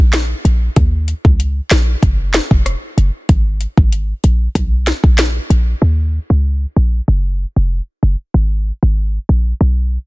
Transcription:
0.00 0.34 A#1 medium
0.13 cross-stick medium
0.13 snare loud
0.13 clap medium
0.13 closed hi-hat medium
0.45 0.69 A#1 medium
0.45 closed hi-hat medium
0.76 1.14 D#2 loud
0.76 kick loud
0.76 closed hi-hat medium
1.08 closed hi-hat soft
1.25 1.61 C#2 medium
1.25 kick loud
1.40 closed hi-hat medium
1.71 1.96 A#1 loud
1.71 snare loud
1.71 clap medium
1.71 closed hi-hat medium
2.03 2.40 F#1 loud
2.03 kick medium
2.03 closed hi-hat medium
2.34 snare loud
2.34 clap medium
2.34 closed hi-hat soft
2.51 2.75 F1 medium
2.51 kick medium
2.66 cross-stick medium
2.66 closed hi-hat medium
2.98 3.10 F#1 medium
2.98 closed hi-hat medium
3.29 3.66 G#1 loud
3.29 kick loud
3.29 closed hi-hat medium
3.61 closed hi-hat soft
3.77 4.13 G#1 loud
3.77 kick loud
3.92 closed hi-hat medium
4.24 4.48 A#1 medium
4.24 closed hi-hat medium
4.55 4.93 B1 loud
4.55 kick loud
4.55 closed hi-hat medium
4.87 snare medium
4.87 closed hi-hat soft
5.04 5.40 A#1 medium
5.04 kick medium
5.18 snare loud
5.18 clap medium
5.18 closed hi-hat medium
5.50 5.75 A#1 loud
5.50 closed hi-hat medium
5.82 6.19 D#2 loud
6.30 6.66 C#2 medium
6.76 7.01 A#1 loud
7.08 7.45 F#1 loud
7.56 7.81 F1 medium
8.03 8.16 F#1 medium
8.34 8.72 G#1 loud
8.83 9.18 G#1 loud
9.29 9.53 A#1 medium
9.61 9.98 B1 loud

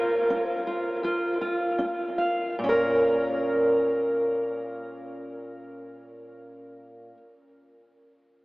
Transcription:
0.00 0.23 A#2 medium
0.00 0.66 F4 soft
0.00 2.59 A#4 medium
0.00 2.09 F5 soft
0.30 0.96 C#4 medium
0.67 1.03 F4 soft
1.03 1.72 F2 medium
1.03 1.40 F4 soft
1.41 2.55 F4 soft
1.79 2.51 C#4 soft
2.18 2.54 F5 soft
2.59 7.12 A#2 medium
2.64 7.17 C#4 medium
2.69 7.18 A#4 medium

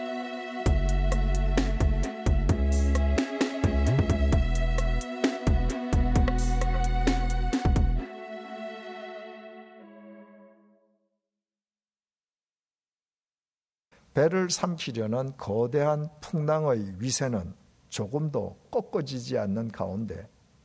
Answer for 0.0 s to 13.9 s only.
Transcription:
0.00 0.62 B3 medium
0.00 2.45 F#4 medium
0.00 2.45 E5 loud
0.66 1.77 F#1 loud
0.66 2.47 A3 medium
0.66 kick loud
0.66 closed hi-hat medium
0.89 closed hi-hat medium
1.12 cross-stick medium
1.12 closed hi-hat medium
1.35 closed hi-hat medium
1.58 finger snap loud
1.58 snare loud
1.58 closed hi-hat medium
1.80 2.02 F#1 loud
1.80 kick loud
1.80 closed hi-hat medium
2.03 closed hi-hat medium
2.26 2.48 F#1 loud
2.26 kick loud
2.26 closed hi-hat medium
2.49 3.15 C#2 loud
2.49 4.31 C#4 medium
2.49 4.31 G#4 medium
2.49 6.12 E5 loud
2.49 kick loud
2.49 closed hi-hat medium
2.72 open hi-hat medium
2.95 cross-stick medium
2.95 closed hi-hat medium
3.18 finger snap medium
3.18 snare loud
3.18 closed hi-hat medium
3.41 finger snap loud
3.41 snare loud
3.41 closed hi-hat medium
3.64 3.88 C#2 loud
3.64 kick loud
3.64 closed hi-hat medium
3.87 3.98 C#3 loud
3.87 closed hi-hat medium
3.99 4.09 C#2 loud
3.99 kick medium
4.10 4.32 C#2 loud
4.10 kick medium
4.10 closed hi-hat medium
4.32 4.98 E1 loud
4.32 7.95 B3 medium
4.32 7.95 F#4 medium
4.32 kick loud
4.32 closed hi-hat medium
4.55 closed hi-hat medium
4.78 cross-stick medium
4.78 closed hi-hat medium
5.01 closed hi-hat medium
5.24 finger snap loud
5.24 snare loud
5.24 closed hi-hat medium
5.47 5.69 E1 loud
5.47 kick loud
5.47 closed hi-hat medium
5.70 closed hi-hat medium
5.93 6.15 E1 loud
5.93 kick medium
5.93 closed hi-hat medium
6.16 7.49 E1 loud
6.16 7.97 F#5 medium
6.16 kick loud
6.16 closed hi-hat medium
6.28 cross-stick loud
6.38 open hi-hat medium
6.61 cross-stick medium
6.61 closed hi-hat medium
6.84 closed hi-hat medium
7.07 finger snap loud
7.07 snare loud
7.07 closed hi-hat medium
7.30 closed hi-hat medium
7.53 snare medium
7.53 closed hi-hat medium
7.65 7.75 E1 loud
7.65 kick loud
7.76 7.98 E1 loud
7.76 kick loud
7.76 closed hi-hat medium
7.99 9.80 A3 medium
7.99 9.80 F#4 medium
7.99 9.80 E5 medium
9.82 11.63 G#3 medium
9.82 11.63 E4 medium
9.82 11.63 C#5 medium

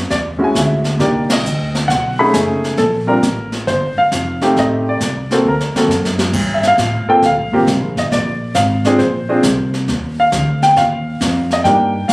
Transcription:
0.10 0.38 E2 medium
0.10 0.17 D5 medium
0.10 brush sweep soft
0.10 kick soft
0.10 snare soft
0.39 0.96 G#3 medium
0.39 0.96 C#4 soft
0.39 0.96 E4 soft
0.39 0.97 F#4 medium
0.39 muted upright bass stroke soft
0.44 0.57 G#5 medium
0.55 0.98 D2 medium
0.55 0.98 E5 medium
0.55 kick soft
0.55 snare soft
0.55 hi-hat pedal soft
0.84 snare soft
0.99 1.43 C2 medium
0.99 1.26 A#3 soft
0.99 1.27 D4 soft
0.99 1.27 D#4 soft
0.99 1.27 G4 medium
0.99 1.28 D5 medium
0.99 brush sweep soft
0.99 kick soft
0.99 snare soft
1.30 1.73 D#5 medium
1.30 snare medium
1.30 ride medium
1.43 1.87 D2 medium
1.43 hi-hat pedal soft
1.75 snare soft
1.88 2.32 B1 medium
1.88 2.19 F#5 medium
1.88 brush sweep soft
1.88 kick soft
1.88 snare soft
2.19 2.75 A3 medium
2.19 2.76 C#4 medium
2.19 2.76 D#4 medium
2.19 2.76 G#4 medium
2.19 2.34 B5 medium
2.33 2.77 F#1 medium
2.33 2.79 G#5 medium
2.33 kick soft
2.33 snare medium
2.33 hi-hat pedal medium
2.64 snare soft
2.77 3.21 A#1 medium
2.77 2.85 A4 medium
2.77 brush sweep soft
2.77 kick soft
2.77 snare soft
3.07 3.21 G3 medium
3.07 3.21 C4 soft
3.07 3.21 D4 soft
3.07 3.22 F4 medium
3.07 3.49 A#4 medium
3.22 3.66 A1 medium
3.22 kick soft
3.22 snare soft
3.22 hi-hat pedal soft
3.52 snare soft
3.67 3.95 G1 medium
3.67 3.98 C5 medium
3.67 brush sweep soft
3.67 kick soft
3.67 snare soft
3.98 4.58 F5 medium
3.98 muted upright bass stroke soft
4.12 4.55 F1 medium
4.12 kick soft
4.12 snare soft
4.12 hi-hat pedal soft
4.41 4.98 A3 medium
4.41 4.98 C4 soft
4.41 4.98 D#4 soft
4.41 4.98 G4 medium
4.41 snare soft
4.56 4.99 A1 medium
4.56 4.65 D#5 medium
4.56 brush sweep soft
4.56 kick soft
4.56 snare soft
4.89 5.29 D5 medium
5.00 5.44 C2 medium
5.00 kick soft
5.00 snare soft
5.00 hi-hat pedal soft
5.31 5.44 A#3 medium
5.31 5.44 C4 soft
5.31 5.45 F#4 soft
5.31 5.45 A4 medium
5.31 5.46 C5 medium
5.31 snare soft
5.45 5.73 D2 medium
5.45 6.17 A#4 medium
5.60 snare soft
5.74 5.88 A#3 medium
5.74 5.89 C4 soft
5.74 5.89 F#4 soft
5.74 5.89 A4 medium
5.74 muted upright bass stroke soft
5.74 snare medium
5.87 6.31 F#2 medium
5.87 snare soft
5.87 hi-hat pedal soft
6.05 snare soft
6.19 snare medium
6.33 6.77 G2 medium
6.33 brush sweep soft
6.33 kick medium
6.33 snare soft
6.33 crash medium
6.54 6.64 E5 medium
6.63 snare soft
6.68 7.07 F5 loud
6.78 7.06 A2 medium
6.78 kick soft
6.78 snare medium
6.78 hi-hat pedal soft
7.06 7.21 A#3 medium
7.06 7.22 C4 medium
7.06 7.22 F4 medium
7.06 7.21 A4 medium
7.06 7.24 G5 medium
7.06 muted upright bass stroke soft
7.22 7.39 D2 medium
7.22 8.00 F5 medium
7.22 brush sweep soft
7.22 kick soft
7.22 snare soft
7.37 7.51 A#1 medium
7.52 7.66 G1 medium
7.52 7.66 A#3 medium
7.52 7.66 C4 medium
7.52 7.66 F4 medium
7.52 7.66 G4 medium
7.67 7.80 C2 medium
7.67 kick soft
7.67 snare medium
7.67 hi-hat pedal soft
7.80 7.95 A#1 medium
7.96 8.10 G1 medium
7.96 8.03 D#5 medium
7.96 snare soft
8.11 8.54 A#1 medium
8.11 8.53 D5 medium
8.11 brush sweep soft
8.11 kick soft
8.11 snare soft
8.55 8.98 G#1 medium
8.55 9.01 F5 medium
8.55 kick soft
8.55 snare medium
8.55 hi-hat pedal medium
8.85 8.99 C4 medium
8.85 8.99 D4 medium
8.85 8.99 F4 medium
8.85 8.99 G#4 medium
8.85 snare soft
8.99 9.42 A#1 medium
8.99 9.69 C5 medium
8.99 brush sweep soft
8.99 kick soft
8.99 snare soft
9.29 9.43 C4 medium
9.29 9.42 D4 medium
9.29 9.43 F4 medium
9.29 9.43 G#4 medium
9.43 9.87 C2 medium
9.43 kick soft
9.43 snare medium
9.43 hi-hat pedal medium
9.74 snare soft
9.88 10.31 D#2 medium
9.88 brush sweep soft
9.88 kick soft
9.88 snare soft
10.20 10.64 F5 medium
10.32 10.75 D2 medium
10.32 kick soft
10.32 snare medium
10.32 hi-hat pedal soft
10.62 10.76 G5 medium
10.62 snare soft
10.76 11.20 D#2 medium
10.76 11.53 F5 medium
10.76 brush sweep soft
10.76 kick soft
10.76 snare soft
11.21 11.64 F2 medium
11.21 kick soft
11.21 snare medium
11.21 hi-hat pedal soft
11.51 11.58 D#5 medium
11.51 snare soft
11.64 12.08 G2 medium
11.64 11.92 A#3 medium
11.64 11.92 D4 soft
11.64 11.92 D#4 soft
11.64 11.93 G4 medium
11.64 12.06 G5 medium
11.64 brush sweep soft
11.64 kick soft
11.64 snare soft
12.08 12.12 A2 medium
12.08 12.12 F5 medium
12.08 kick soft
12.08 snare medium
12.08 hi-hat pedal soft

